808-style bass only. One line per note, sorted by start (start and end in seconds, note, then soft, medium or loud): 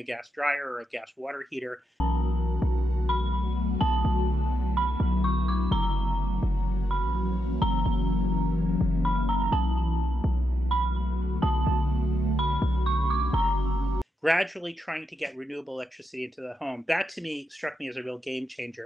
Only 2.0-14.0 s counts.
2.00 2.59 B1 loud
2.62 3.77 B1 loud
3.81 4.04 B1 loud
4.05 4.96 B1 loud
5.00 5.69 B1 loud
5.71 6.40 F#1 loud
6.43 7.04 F#1 loud
7.02 7.59 A#1 medium
7.62 7.85 F#1 loud
7.86 8.77 F#1 loud
8.81 9.49 F#1 loud
9.52 10.21 B1 loud
10.24 11.39 B1 loud
11.43 11.66 B1 loud
11.67 12.58 B1 loud
12.62 13.30 B1 loud
13.33 14.02 F#1 loud